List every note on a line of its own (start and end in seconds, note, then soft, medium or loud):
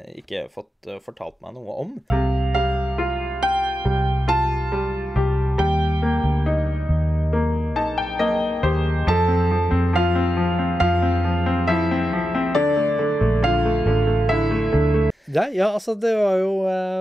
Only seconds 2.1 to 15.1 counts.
2.10 3.80 C2 medium
2.10 5.55 C3 medium
2.10 2.53 F5 medium
2.54 3.84 G3 soft
2.54 3.44 F5 medium
2.98 4.26 F4 medium
3.43 4.32 G5 loud
3.85 5.12 C2 medium
3.85 4.70 G3 soft
4.28 5.55 F4 soft
4.28 5.63 A5 loud
4.72 5.56 G3 medium
5.15 5.56 C2 medium
5.15 5.58 G4 medium
5.58 6.20 D#2 loud
5.58 9.02 G3 medium
5.58 6.42 G5 medium
6.02 7.31 A#3 medium
6.23 6.85 D2 medium
6.46 7.74 D#4 medium
6.89 7.76 D#2 medium
7.33 8.18 A#3 soft
7.76 8.59 A#1 medium
7.76 9.03 D#4 medium
7.76 7.97 A5 medium
7.98 8.18 G5 medium
8.19 9.04 A#3 medium
8.19 8.60 D#5 medium
8.63 9.04 D#2 medium
8.63 9.06 G4 medium
8.63 9.04 C5 medium
9.07 9.68 F2 loud
9.07 9.49 F3 medium
9.07 9.91 A4 medium
9.07 9.97 A5 medium
9.28 9.69 C4 soft
9.51 9.92 F3 soft
9.71 10.77 F2 medium
9.71 10.14 C4 medium
9.93 10.35 F3 medium
9.93 10.78 F4 medium
9.93 10.78 F5 medium
10.15 10.57 C4 medium
10.37 10.79 F3 medium
10.59 11.01 C4 soft
10.80 12.12 F2 loud
10.80 11.23 F3 medium
10.80 11.64 F4 medium
10.80 11.70 F5 medium
11.02 11.45 C4 medium
11.24 11.67 F3 soft
11.46 11.90 C4 medium
11.67 12.12 F3 medium
11.67 12.51 E4 medium
11.67 12.57 E5 medium
11.91 12.33 C4 medium
12.12 12.55 C2 medium
12.12 12.54 F3 medium
12.35 12.55 C4 medium
12.55 13.16 D2 loud
12.55 12.97 D3 medium
12.55 13.38 D4 medium
12.55 13.44 D5 medium
12.76 13.19 A3 soft
12.99 13.41 D3 medium
13.21 13.82 A#1 medium
13.21 13.64 A3 medium
13.42 13.85 D3 medium
13.42 14.26 F4 medium
13.42 14.32 F5 medium
13.65 14.05 A3 medium
13.85 14.68 A1 medium
13.85 14.27 D3 medium
14.07 14.49 A3 soft
14.29 14.71 D3 medium
14.29 15.10 E4 medium
14.29 15.10 E5 medium
14.51 14.92 A3 medium
14.72 15.10 D2 loud
14.72 15.10 D3 medium
14.94 15.10 A3 medium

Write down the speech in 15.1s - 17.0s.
Ja, ja altså det var jo